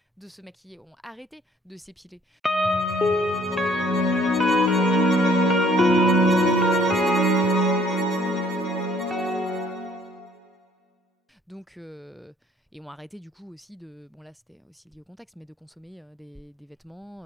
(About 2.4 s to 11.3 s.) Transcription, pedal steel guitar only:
\new Staff \with { instrumentName = "Pedal steel guitar" } { \time 4/4 \key b \lydian \tempo 4 = 54 dis''4 cis''8. b'16 ais'8. ais'16 b'8. ais'16 | gis'2 fis'4 r4 | }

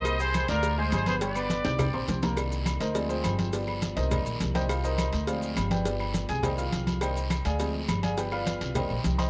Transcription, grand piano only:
<<
  \new Staff \with { instrumentName = "Grand piano" } { \time 4/4 \key c \minor \tempo 4 = 207 <bes bes' bes''>8 <g' g'' g'''>4 <d' d'' d'''>4 <aes aes' aes''>4 <b b' b''>8 | <g g' g''>8 <b b' b''>4 <g' g'' g'''>4 <c' c'' c'''>4 <bes bes' bes''>8 | r4. <ees' bes' c'' ees''>8 <d' f' aes' d''>8 <c' f' aes' c''>4. | <d' g' b' d''>4. <ees' bes' c'' ees''>4 r4 <g' c'' ees'' g''>8 |
<f' f''>8 <ees' bes' c'' ees''>4. <f' c'' d'' f''>4. <g' b' d'' g''>8~ | <g' b' d'' g''>8 r4 <aes' aes''>8 <g' c'' ees'' g''>8 <f' f''>4. | <g' c'' ees'' g''>4. <aes' d'' f'' aes''>4 r4 <aes' d'' f'' aes''>8 | <g' b' d'' g''>8 <f' b' d'' f''>4. <g' c'' ees'' g''>4. <c'' ees'' g'' c'''>8 | }
  \new Staff \with { instrumentName = "Grand piano" } { \time 4/4 \key c \minor r1 | r1 | <ees bes d'>4. r8 <f aes c'>2 | <f b>2 <ees bes d''>4. <ees bes d'>8 |
r2 <f aes c'>2 | <f b d'>4. r8 <ees bes d'>8 r4. | <ees bes d'>8 r4. <f aes c'>8 r4. | <f b d'>4. r8 <ees bes d'>8 r4. | }
>>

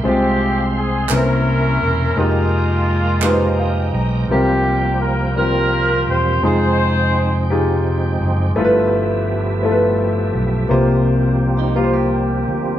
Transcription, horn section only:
\new Staff \with { instrumentName = "Horn section" } { \time 6/8 \key f \minor \tempo 4. = 56 << { g'4 aes'8 bes'4. | f'2~ f'8 r8 | g'4 bes'8 bes'4 c''8 | c''4. r4. |
r2. | r2. | } \\ { c'4. <des' e'>4. | <aes bes>2~ <aes bes>8 r8 | bes4. <f' g'>4. | <ees' aes'>4. r4. |
r2. | r2. | } >> }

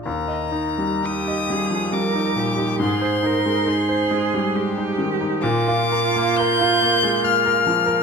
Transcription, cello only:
\new Staff \with { instrumentName = "Cello" } { \time 3/4 \key ees \major \tempo 4 = 69 r4 g'8 aes'8 bes'8 g'8 | aes'8 bes'8 aes'4 g'4 | f'2. | }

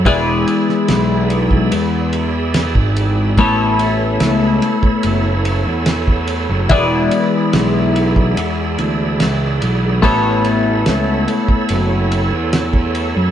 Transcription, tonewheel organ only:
\new Staff \with { instrumentName = "Tonewheel organ" } { \time 4/4 \key e \mixolydian \tempo 4 = 72 << { <b'' e'''>1~ | <b'' e'''>1~ | <b'' e'''>1~ | <b'' e'''>1 | } \\ { <gis' d''>1 | <a' cis''>1 | <gis' d''>1 | <a' cis''>1 | } >> }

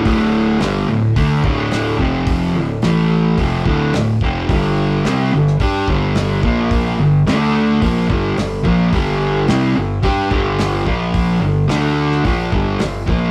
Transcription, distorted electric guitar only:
\new Staff \with { instrumentName = "Distorted electric guitar" } { \clef bass \time 4/4 \key d \minor \tempo 4 = 108 <d, a, d>4 <g, d g>8 <d, a,>8 <d a d'>8 <d, a, d>4 <f, c f>8~ | <f, c f>8 <d, a,>8 <a, e a>4 <f, c f>8 <d, a, d>8 <d, a,>8 <f, c f>8 | <g, d g>4 <c g c'>8 <g, d>8 <g d' g'>8 <g, d g>4 <bes, f bes>8~ | <bes, f bes>8 <g, d>8 <d a d'>4 <bes, f bes>8 <g, d g>8 <g, d>8 <bes, f bes>8 |
<g, d g>4 <c g c'>8 <g, d>8 <g d' g'>8 <g, d g>4 <bes, f bes>8~ | <bes, f bes>8 <g, d>8 <d a d'>4 <bes, f bes>8 <g, d g>8 <g, d>8 <bes, f bes>8 | }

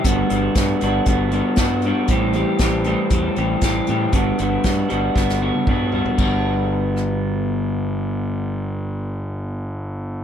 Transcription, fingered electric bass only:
\new Staff \with { instrumentName = "Fingered electric bass" } { \clef bass \time 4/4 \key g \major \tempo 4 = 117 g,,8 g,,8 g,8 g,,8 g,,4 g,4 | a,,4 a,,4 e,8 a,,8 a,,8 a,8 | g,,8 g,,8 g,8 g,,8 g,,4 g,4 | g,,1~ |
g,,1 | }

